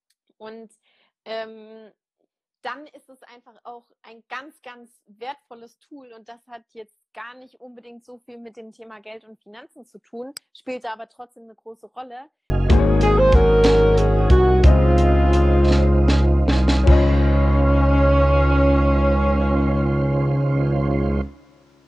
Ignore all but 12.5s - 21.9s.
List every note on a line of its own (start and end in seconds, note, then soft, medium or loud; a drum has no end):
12.50 12.68 F#1 medium
12.50 12.72 D#3 medium
12.50 12.67 F#3 soft
12.50 12.69 F#3 medium
12.50 12.66 C#4 medium
12.50 16.84 D#4 medium
12.50 12.67 G#4 soft
12.50 14.61 G#4 medium
12.50 12.68 F5 medium
12.50 12.69 F5 medium
12.69 14.26 G#1 loud
12.69 13.61 G#2 medium
12.69 14.62 F#3 medium
12.69 14.59 A#3 medium
12.69 14.62 A#3 medium
12.69 14.60 F#4 medium
12.69 14.61 G#4 medium
12.69 12.78 C5 medium
12.69 kick loud
12.69 closed hi-hat medium
12.79 14.65 C#5 medium
13.01 13.17 G#4 medium
13.01 closed hi-hat soft
13.19 13.34 C5 medium
13.32 14.28 C#4 medium
13.32 14.28 F#4 medium
13.32 13.98 A#4 loud
13.32 kick medium
13.32 closed hi-hat soft
13.64 snare medium
13.64 closed hi-hat medium
13.98 14.31 G#4 medium
13.98 closed hi-hat soft
14.30 14.61 C2 medium
14.30 14.62 F#4 medium
14.30 kick medium
14.30 closed hi-hat soft
14.63 16.43 C#2 loud
14.63 15.67 C#3 soft
14.63 16.85 D#3 medium
14.63 16.44 G#3 medium
14.63 16.83 C4 medium
14.63 16.85 C4 medium
14.63 16.44 C4 medium
14.63 14.71 E4 soft
14.63 16.85 F4 medium
14.63 16.47 F4 medium
14.63 16.84 C5 medium
14.63 16.85 D#5 medium
14.63 kick medium
14.63 closed hi-hat medium
14.70 16.84 F4 medium
14.98 closed hi-hat soft
15.33 closed hi-hat soft
15.71 snare soft
16.08 snare medium
16.47 16.84 C2 medium
16.47 snare medium
16.68 snare medium
16.84 21.19 C#2 medium
16.84 21.20 C#2 medium
16.84 21.16 C#4 medium
16.84 21.18 F4 medium
16.84 kick medium
16.84 crash medium
16.88 21.22 D#3 medium
16.88 21.22 C#4 medium
16.88 21.21 F4 medium
16.88 21.21 C5 medium
16.88 21.23 D#5 medium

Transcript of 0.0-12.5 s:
Und ähm, dann ist es einfach auch ein ganz, ganz wertvolles Tool und das hat jetzt gar nicht unbedingt so viel mit dem Thema Geld und Finanzen zu tun, spielt aber trotzdem eine große Rolle